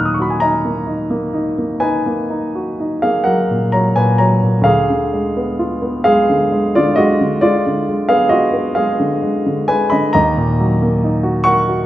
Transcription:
grand piano
Already playing: D#2 A#2 F#3 A#3 D#4 A#4 F#5 G#5 A#5 B5 C#6 D#6 F#6
0.00 F6
0.05 D#6
0.14 C#6
0.20 F#4 B5
0.30 G#5
0.40 D#4 D#5 A#5
0.65 A#3
0.87 D#4
1.10 A#3
1.33 D#4
1.58 A#3
1.80 D#4 B4 G#5
2.06 A#3
2.30 D#4
2.55 F#4
2.80 D#4
3.02 A#3 G#4 F5
3.24 F#3 A#4 F#5
3.51 A#2
3.72 F#3 C#5 A#5
3.96 A#2 B4 G#5
4.18 F#3 C#5 A#5
4.44 A#2
4.61 D2 F5
4.66 G#4
4.90 D3
5.13 G#3
5.37 B3
5.59 F4
5.82 B3
6.04 G#3 G#4 F5
6.30 D3
6.52 G#3
6.75 D3 F4 D5
6.96 G#3 F#4 D#5
7.21 D3
7.41 G#3 F4 D5
7.66 D3
7.89 G#3
8.09 B3 G#4 F5
8.29 F4 F#4 D#5
8.54 B3
8.75 G#3 G#4 F5
9.00 D3
9.22 G#3
9.46 D3
9.68 G#3 B4 G#5
9.90 D3 D#5 B5
10.13 D#2 D#5 A#5
10.37 A#2
10.60 F#3
10.82 A#3
11.03 D#4
11.23 F#4
11.44 A#4 F#5 C#6
11.69 F#4

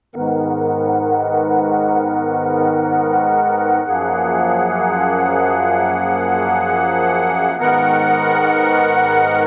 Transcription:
accordion
0.15 G#2 D#3 B3 A#4 F#5
3.88 F#2 F3 A#3 G#4
7.60 G#2 D#3 B3 A#4 F#5

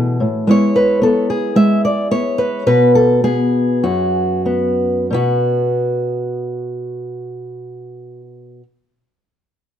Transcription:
steel-string acoustic guitar
Already playing: A2 B2 G#4
0.20 A2
0.47 G#3 B3 E4 C#5
0.76 B4
1.01 B3 A4
1.30 G#4
1.56 G#3 E5
1.85 D5
2.11 B3 C#5
2.38 B4
2.66 B2 B3 F#4 B4
2.95 A4
3.24 B3 G#4
3.83 F#2 F#4
4.46 B3
5.10 B2 B3 F#4

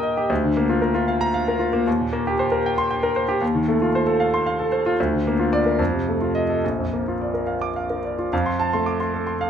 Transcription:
grand piano
Already playing: D#2 A#2 A#3 G4 A#4 D#5 G5 D#6
0.03 D#5
0.17 G4
0.30 D2
0.44 D3
0.57 A#3
0.70 F4
0.82 A#4
0.94 F4
1.08 F5
1.21 A#5
1.34 F5
1.48 A#4
1.59 F4
1.73 A#3
1.87 D#2
2.00 A#2
2.13 A#3
2.27 G4
2.39 C5
2.52 A#4
2.66 G5
2.78 C6
2.91 G5
3.03 A#4
3.16 C5
3.28 G4
3.41 D#2
3.55 D#3
3.68 A3
3.82 F4
3.95 C5
4.07 A4
4.20 F5
4.34 C6
4.46 F5
4.59 A4
4.72 C5
4.86 F4
5.00 D2
5.13 D3
5.27 A#3
5.39 F4
5.53 D5
5.66 A#4
5.79 F2
5.94 C3
6.08 A3
6.21 F4
6.35 D#5
6.49 A4
6.64 A#1
6.79 F2
6.93 A#3
7.08 F4
7.21 D5
7.34 A#4
7.47 F5
7.62 D6
7.76 F5
7.90 A#4
8.04 D5
8.19 F4
8.33 F2 F5
8.46 C6
8.60 A5
8.73 A3 C6
8.86 D6
9.00 C6
9.14 A4
9.27 C6
9.41 F5

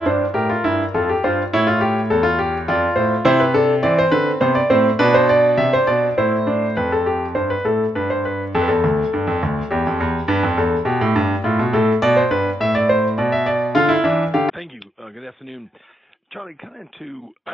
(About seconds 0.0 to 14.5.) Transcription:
grand piano
0.06 G2 D4 C5
0.34 A2 G4 A#4
0.50 F4
0.64 G2 E4
0.94 F2 F4 A4
1.09 G4
1.24 G2 F4 C5
1.53 A2 E4 C#5
1.67 F4
1.81 G4
2.10 E2 A4
2.23 F4
2.39 G4
2.68 F2 F4 D5
2.96 A2 C5
3.25 C3 E4 C5
3.40 B4
3.54 D4 A4
3.83 E3 C4 D5
3.99 C5
4.12 D3 B4
4.41 C3 B3 C5
4.55 D5
4.70 A2 C4 C5
4.99 B2 D4 B4
5.14 C5
5.29 D5
5.57 C3 E5
5.73 C5
5.87 B2 D5
6.18 A2 E4 C5
6.47 D4
6.77 F2 B4
6.92 A4
7.06 G4
7.35 G2 C5
7.50 B4
7.65 A2 A4
7.95 G2 B4
8.10 C5
8.25 B4
8.55 F2 A4
8.62 B4
8.68 E2 A4
8.84 D2
9.13 G2
9.27 F2
9.43 D2
9.71 E2 G4
9.87 F2
10.00 E2
10.28 G2 B4
10.43 F2
10.58 E2 A4
10.85 B2 G4
11.01 A2
11.16 G2
11.44 A2 F4
11.59 B2
11.73 A2 A4
12.02 B2 D5
12.17 C5
12.31 G2 B4
12.61 A2 E5
12.75 D5
12.89 C5
13.18 B2 D5
13.32 E5
13.46 D5
13.75 D3 F4 F5
13.89 E4
14.04 E3 D4 E5
14.34 D3 G4 F5

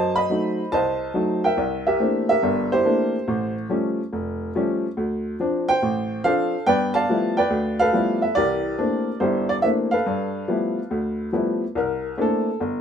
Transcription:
upright piano
Already playing: F#2 C5 D#5 A5
0.16 D#5 B5
0.30 F#3 A3 D#4
0.72 C2 C5 D#5 A5
1.14 F#3 A3 D#4
1.44 A#4 E5 G5
1.57 C2
1.87 G4 A#4 E5
2.00 E3 A3 A#3 C4 D4
2.29 G4 A#4 E5
2.43 G1 G2
2.72 E4 G4 C5
2.85 E3 A3 A#3 C4 D4
3.28 A1
3.69 F3 G3 A3 C#4
4.13 F1
4.55 F3 G3 A3 C#4
4.97 D2
5.40 F3 C4 D4
5.69 C5 G5
5.83 A1
6.24 F3 C4 D4 A4 C5 F5
6.67 G2 B3 B4 D5 G5
6.94 D5 F5 A5
7.09 F3 G3 A3 B3 E4
7.37 B4 D5 G5
7.50 D2
7.79 A4 B4 F5
7.93 F3 G3 A3 B3 E4
8.22 E5
8.35 C2 E3 G4 A#4 D5
8.78 E3 A3 A#3 C4 D4
9.20 G1 G2 E4 G4 C5
9.49 D5
9.62 E3 A3 A#3 C4 D4 E5
9.91 A4 B4 F5
10.06 G2
10.48 F3 G3 A3 B3 E4
10.91 D2
11.32 F3 G3 A3 B3 E4
11.75 C2 A#4
12.17 A3 A#3 C4 D4 E4
12.21 A4
12.60 G1

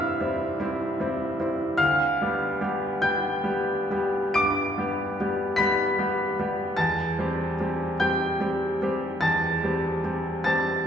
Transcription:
grand piano
Already playing: G2 G3 C4 E4 C5 E5 F5 C6 E6 F6
0.20 G3 C4 E4
0.60 G3 C4 E4
1.00 G3 C4 E4
1.40 G3 C4 E4
1.77 D2 F5 F6
2.22 G3 B3 G4
2.61 G3 B3 G4
3.02 G3 B3 G4 G5 G6
3.44 G3 B3 G4
3.91 G3 B3 G4
4.34 G2 D6 D7
4.78 G3 B3 G4
5.20 G3 B3 G4
5.56 G3 B3 G4 B5 B6
5.99 G3 B3 G4
6.39 G3 B3 G4
6.77 E2 A5 A6
7.19 G3 C4 G4
7.60 G3 C4 G4
8.00 G3 C4 G4 G5 G6
8.40 G3 C4 G4
8.82 G3 C4 G4
9.21 E2 A5 A6
9.64 G3 C4 G4
10.04 G3 C4 G4
10.44 G3 C4 G4 A5 A6

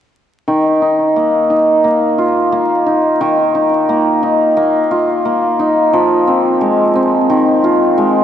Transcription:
hammered dulcimer
0.48 D#3
0.82 D#4
1.16 A#3
1.50 D#4
1.84 A#3
2.18 F4
2.52 A#3
2.86 D#4
3.21 D#3
3.55 D#4
3.89 A#3
4.23 D#4
4.57 A#3
4.91 F4
5.25 A#3
5.59 D#4
5.93 F3
6.27 C4
6.61 G#3
6.96 C4
7.30 D#3
7.64 F4
7.97 G#3

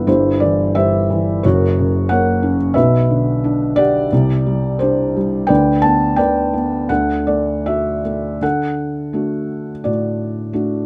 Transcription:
felt piano
0.07 G1 G2 E4 G4 C5
0.40 E3 D5
0.75 G2 G4 C5 E5
1.10 E3
1.43 F#1 F#2 F#4 A#4 C#5
1.79 C#3
2.09 A#3 A#4 C#5 F#5
2.43 C#4
2.74 B1 B2 B4 E5
3.10 D3
3.44 D4
3.76 G4 D5 F#5
4.12 C2 C3
4.46 G3
4.79 D4 G4 C5
5.16 G3
5.47 D2 D3 B4 D5 G5
5.82 B3 A5
6.16 D3 B4 D5 G5
6.54 B3
6.89 D2 D3 A4 F#5
7.27 A3 D5
7.66 F#4 E5
8.04 A3
8.41 D3 A4 F#5
9.13 A3 D4 F#4
9.84 A2 F#4 D5
10.53 A3 D4 F#4

